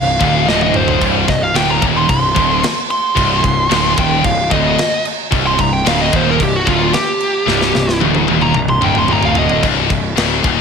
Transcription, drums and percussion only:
0.21 kick loud
0.21 crash medium
0.49 snare medium
0.61 high tom medium
0.74 mid tom loud
0.88 floor tom medium
1.02 kick loud
1.02 crash medium
1.28 kick loud
1.28 snare soft
1.28 crash medium
1.55 snare loud
1.55 crash medium
1.82 kick loud
1.82 crash medium
2.09 kick medium
2.09 crash medium
2.36 kick loud
2.36 crash medium
2.63 snare loud
2.63 crash medium
2.90 crash medium
3.17 kick loud
3.17 crash medium
3.44 kick loud
3.44 crash medium
3.71 snare loud
3.71 crash medium
3.98 kick loud
3.98 crash medium
4.24 kick loud
4.24 crash medium
4.51 kick loud
4.51 crash medium
4.78 snare loud
4.78 crash medium
5.05 crash medium
5.32 kick loud
5.32 crash medium
5.58 kick medium
5.58 crash medium
5.86 snare loud
5.86 crash medium
6.13 kick loud
6.13 crash medium
6.40 kick medium
6.40 crash medium
6.67 kick loud
6.67 crash medium
6.93 snare loud
6.93 crash medium
7.20 crash medium
7.48 snare medium
7.61 snare medium
7.75 snare medium
7.89 snare medium
8.01 high tom medium
8.15 high tom medium
8.28 high tom medium
8.41 mid tom medium
8.54 mid tom loud
8.68 mid tom medium
8.82 mid tom medium
8.95 mid tom medium
9.08 mid tom loud
9.23 floor tom medium
9.35 floor tom loud
9.49 floor tom medium
9.63 kick loud
9.63 crash medium
9.90 kick medium
9.90 crash medium
10.17 snare loud
10.17 crash medium
10.44 kick loud
10.44 crash medium

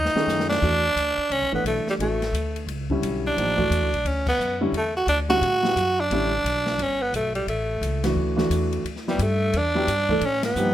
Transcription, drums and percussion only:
0.05 snare medium
0.17 snare medium
0.29 snare medium
0.29 hi-hat pedal medium
0.40 snare medium
0.51 snare medium
0.62 kick medium
0.62 crash medium
0.97 hi-hat pedal medium
0.97 ride medium
1.31 ride medium
1.66 hi-hat pedal medium
1.66 ride medium
1.87 snare soft
2.00 ride medium
2.22 snare soft
2.22 ride soft
2.35 hi-hat pedal medium
2.35 ride medium
2.56 ride soft
2.68 ride medium
2.90 kick medium
3.03 hi-hat pedal soft
3.03 ride medium
3.38 ride medium
3.58 kick medium
3.72 hi-hat pedal medium
3.72 ride medium
3.94 ride soft
4.06 ride medium
4.27 kick medium
4.27 crash medium
4.40 hi-hat pedal medium
4.74 ride medium
5.08 hi-hat pedal soft
5.08 ride medium
5.30 ride soft
5.43 ride medium
5.65 snare medium
5.77 hi-hat pedal medium
5.77 ride medium
6.11 ride medium
6.46 hi-hat pedal medium
6.46 ride medium
6.66 snare medium
6.79 ride medium
7.14 hi-hat pedal medium
7.14 ride medium
7.35 ride soft
7.48 ride medium
7.83 hi-hat pedal medium
7.83 ride medium
8.04 snare medium
8.04 ride medium
8.38 snare medium
8.51 hi-hat pedal medium
8.51 ride medium
8.73 ride soft
8.86 ride medium
8.96 snare soft
9.08 snare soft
9.19 hi-hat pedal medium
9.19 ride medium
9.53 ride medium
9.88 hi-hat pedal medium
9.88 ride medium
10.09 kick medium
10.21 ride medium
10.43 snare medium
10.43 ride medium
10.56 hi-hat pedal medium

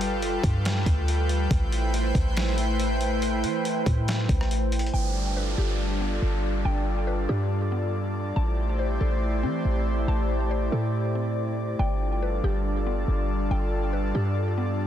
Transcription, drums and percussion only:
0.01 closed hi-hat medium
0.22 closed hi-hat medium
0.44 kick medium
0.44 closed hi-hat medium
0.65 snare loud
0.65 closed hi-hat medium
0.86 kick medium
0.86 closed hi-hat medium
1.08 closed hi-hat medium
1.29 closed hi-hat medium
1.51 kick loud
1.51 closed hi-hat medium
1.72 closed hi-hat medium
1.94 closed hi-hat medium
2.15 kick loud
2.15 closed hi-hat medium
2.37 snare loud
2.37 closed hi-hat medium
2.58 closed hi-hat medium
2.80 closed hi-hat medium
3.01 closed hi-hat medium
3.22 closed hi-hat medium
3.44 closed hi-hat medium
3.65 closed hi-hat medium
3.86 kick medium
3.86 closed hi-hat medium
4.08 snare loud
4.08 closed hi-hat medium
4.29 kick loud
4.29 closed hi-hat medium
4.41 cross-stick medium
4.51 closed hi-hat medium
4.72 closed hi-hat medium
4.79 closed hi-hat medium
4.86 closed hi-hat medium

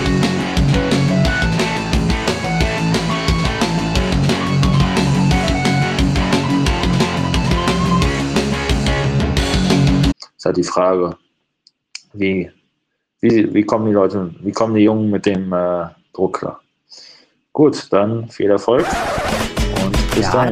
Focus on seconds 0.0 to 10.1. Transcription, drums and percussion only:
0.06 kick medium
0.06 crash medium
0.23 snare loud
0.23 crash medium
0.40 crash medium
0.57 kick loud
0.57 crash medium
0.67 snare soft
0.74 kick medium
0.74 crash medium
0.91 snare loud
0.91 crash medium
1.08 crash medium
1.25 kick loud
1.25 crash medium
1.42 kick medium
1.42 crash medium
1.51 snare soft
1.59 snare loud
1.59 crash medium
1.76 crash medium
1.93 kick loud
1.93 crash medium
2.10 kick medium
2.10 crash medium
2.27 snare loud
2.27 crash medium
2.44 crash medium
2.61 kick loud
2.61 crash medium
2.78 crash medium
2.94 snare loud
2.94 crash medium
3.11 crash medium
3.28 kick loud
3.28 crash medium
3.38 snare soft
3.45 kick medium
3.45 crash medium
3.61 snare loud
3.61 crash medium
3.79 crash medium
3.95 kick loud
3.95 crash medium
4.12 kick medium
4.12 crash medium
4.22 snare soft
4.29 snare loud
4.29 crash medium
4.46 crash medium
4.63 kick loud
4.63 crash medium
4.72 snare soft
4.80 kick medium
4.80 crash medium
4.96 snare loud
4.96 crash medium
5.14 crash medium
5.31 kick loud
5.31 crash medium
5.48 kick medium
5.48 crash medium
5.65 snare loud
5.65 crash medium
5.82 crash medium
5.99 kick loud
5.99 crash medium
6.16 kick medium
6.16 crash medium
6.32 snare loud
6.32 crash medium
6.50 crash medium
6.66 kick loud
6.66 crash medium
6.83 kick medium
6.83 crash medium
6.92 snare soft
7.00 snare loud
7.00 crash medium
7.17 crash medium
7.34 kick loud
7.34 crash medium
7.43 snare soft
7.51 kick medium
7.51 crash medium
7.67 snare loud
7.67 crash medium
7.86 crash medium
8.02 kick loud
8.02 crash medium
8.20 crash medium
8.36 snare loud
8.36 crash medium
8.54 crash medium
8.69 kick loud
8.69 crash medium
8.86 kick medium
8.86 crash medium
9.04 high tom medium
9.20 floor tom medium
9.37 kick loud
9.37 crash loud
9.37 crash medium
9.54 kick medium
9.54 crash medium
9.63 snare soft
9.70 snare loud
9.70 crash medium
9.87 kick medium
9.87 crash medium
10.03 kick medium
10.03 crash medium

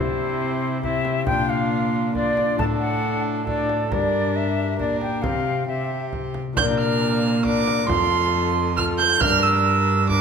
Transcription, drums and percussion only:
0.84 frame drum soft
1.05 frame drum medium
1.27 frame drum medium
2.15 frame drum soft
2.37 frame drum medium
2.59 frame drum medium
3.47 frame drum soft
3.69 frame drum medium
3.92 frame drum medium
4.79 frame drum soft
5.01 frame drum soft
5.24 frame drum medium
6.13 frame drum soft
6.34 frame drum soft
6.57 frame drum medium
7.45 frame drum medium
7.67 frame drum medium
7.89 frame drum medium
8.78 frame drum medium
8.99 frame drum medium
9.21 frame drum medium
10.09 frame drum medium

